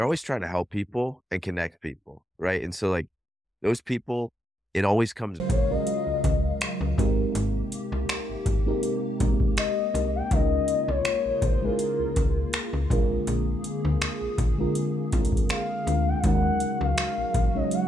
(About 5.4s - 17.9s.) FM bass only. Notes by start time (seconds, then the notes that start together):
5.49 A#1
6.07 C#2
6.24 C#2
6.81 C#2
6.98 G#1
7.35 G#1
7.92 C2
8.29 G#1
8.46 G#1
9.20 A#1
9.94 C2
10.31 C#2
10.88 C2
11.25 A#1
11.42 A#1
11.99 C#2
12.16 C#2
12.73 C#2
12.90 A#1
13.27 A#1
13.85 D2
14.22 A#1
14.38 A#1
15.13 C2
15.87 D2
16.24 D#2
16.81 C#2
17.18 A#1
17.34 A#1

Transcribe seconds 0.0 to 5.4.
always trying to help people and connect people, right? And so like those people, it always comes